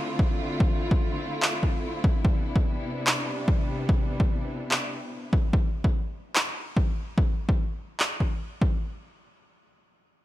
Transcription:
Already playing: string section D3 A3 C4 E4 F4
0.19 kick
0.60 kick
0.91 kick
1.42 clap
1.63 kick
2.04 kick
2.24 string section C3 G3 B3 D4, kick
2.56 kick
3.07 clap
3.48 kick
3.89 kick
4.20 kick
4.71 clap
5.33 kick
5.53 kick
5.84 kick
6.35 clap
6.77 kick
7.18 kick
7.49 kick
8.00 clap
8.20 kick
8.61 kick

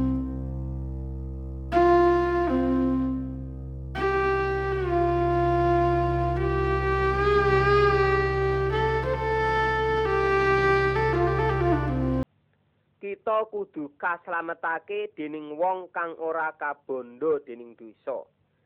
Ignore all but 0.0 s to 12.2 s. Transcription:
Already playing: double bass C2
1.72 horsehead fiddle F4
2.49 horsehead fiddle C4
3.23 double bass C2
3.95 horsehead fiddle G4
4.73 horsehead fiddle F4
6.37 horsehead fiddle G4
7.20 horsehead fiddle G#4
7.42 horsehead fiddle G4
7.66 horsehead fiddle G#4
7.89 horsehead fiddle G4
8.72 horsehead fiddle A4
9.05 horsehead fiddle C5
9.14 horsehead fiddle A4
9.97 horsehead fiddle A4
10.06 horsehead fiddle G4
10.42 double bass C2
10.96 horsehead fiddle A4
11.13 horsehead fiddle F4
11.27 horsehead fiddle G4
11.39 horsehead fiddle A4
11.49 horsehead fiddle G4
11.61 horsehead fiddle F4
11.73 horsehead fiddle D4
11.88 horsehead fiddle C4

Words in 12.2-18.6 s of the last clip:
Kita kudu kaslametake dening wong kang ora kabondo dening dosa